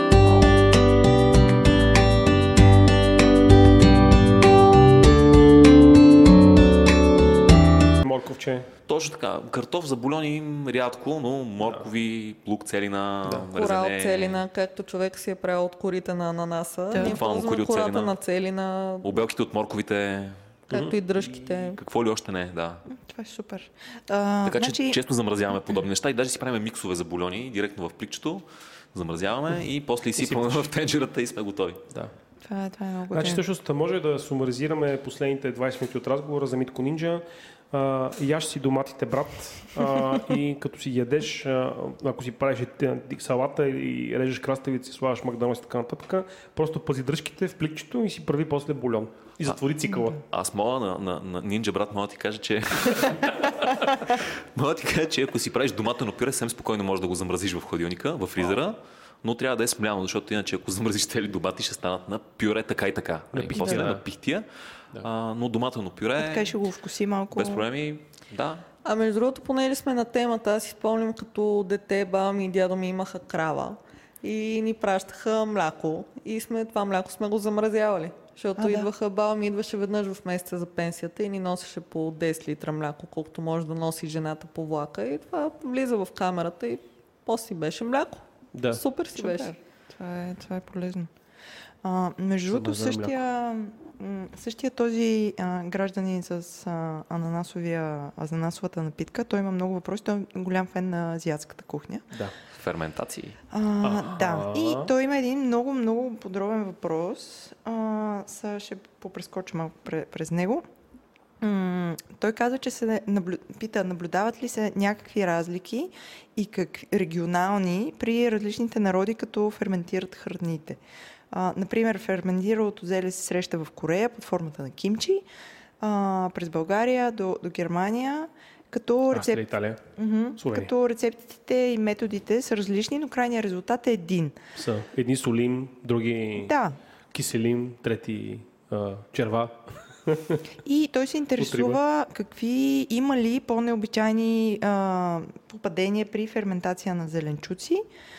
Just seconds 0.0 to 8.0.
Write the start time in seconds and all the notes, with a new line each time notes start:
Already playing: E3 G3 C4 D4 G4
0.11 G1 G4, kick, shaker
0.27 shaker
0.42 D4, kick
0.57 shaker
0.72 B3, finger snap, shaker
0.89 shaker
1.04 B1 G4
1.18 shaker
1.33 B1 G3, kick, shaker
1.49 finger snap, shaker
1.65 A1 D4, kick, shaker
1.80 shaker
1.95 G4, finger snap, shaker
2.11 shaker
2.26 F#1 D4
2.42 shaker
2.57 G1 G2 G4, kick, shaker
2.72 shaker
2.88 D4
3.03 shaker
3.18 B3, finger snap, shaker
3.35 shaker
3.50 G1 G4, kick, shaker
3.65 kick, shaker
3.80 B1 G3, kick, shaker
3.95 shaker
4.11 A1 D4, kick
4.26 shaker
4.42 G4, finger snap, shaker
4.58 shaker
4.72 C2 D4
4.88 shaker
5.03 D2 D3 A4, kick, shaker
5.18 shaker
5.33 D4, kick, shaker
5.49 shaker
5.64 C4, finger snap, shaker
5.81 shaker
5.94 F#2 A4, shaker
6.11 shaker
6.25 F#2 F#3, kick, shaker
6.41 shaker
6.57 D2 D4, kick
6.73 shaker
6.86 A4, finger snap, shaker
7.03 shaker
7.18 D2 D4
7.34 shaker
7.49 E2 E3 G4, kick, shaker
7.64 shaker
7.80 D4
7.95 shaker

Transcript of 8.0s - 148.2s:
морковче. Точно така. Картоф за бульони рядко, но моркови, лук, целина, Кора резене. от целина, както човек си е правил от корите на ананаса. Да. Буквално кори от целина. на целина, Обелките от морковите, както и дръжките. какво ли още не, да. Това е супер. А, Така че значи, често замразяваме подобни неща и даже си правим миксове за бульони директно в пликчето, замразяваме и после изсипваме в тенджерата и сме готови. Да. това, е- това е много Значи всъщност може да сумаризираме последните 20 минути от разговора за Митко Нинджа. А, яш си доматите, брат, а, и като си ядеш, а, ако си правиш салата и режеш краставици, слагаш магданоз и така нататък, просто пази дръжките в пликчето и си прави после бульон. И затвори цикъла. Аз мога на, на, на Ninja брат, мога да ти кажа, че мога да ти кажа, че ако си правиш доматено пюре, съвсем спокойно можеш да го замразиш в хладилника, в фризера, но трябва да е смляно, защото иначе ако замразиш цели домати, ще станат на пюре така и така. Пихтия, После да. на пихтия, а, но доматено пюре, Така ще го вкуси малко. без проблеми, да. А между другото, понеже сме на темата, аз си спомням като дете, баба ми и дядо ми имаха крава и ни пращаха мляко и сме, това мляко сме го замразявали. Защото А, да. идваха, баба ми идваше веднъж в месеца за пенсията и ни носеше по 10 литра мляко, колкото може да носи жената по влака и това влиза в камерата и после си беше мляко. Да. Супер си Супер. беше. Това е, това е полезно. А, между другото, същия, същия този а, гражданин с а, ананасовия, ананасовата напитка, той има много въпроси. Той е голям фен на азиатската кухня. Да. Ферментации. А, Аха. да, и той има един много, много подробен въпрос. А, сега ще попрескоча малко пре- през него. М, той каза, че се наблю... пита, наблюдават ли се някакви разлики и как... регионални при различните народи, като ферментират храните. А, например, ферментиралото зеле се среща в Корея под формата на кимчи, а, през България до, до Германия, като Австрия, рецепт... Италия. Словения. Като рецептите и методите са различни, но крайният резултат е един. Са едни солим, други Да. киселим, трети а, черва. И той се интересува какви има ли по-необичайни а, попадения при ферментация на зеленчуци,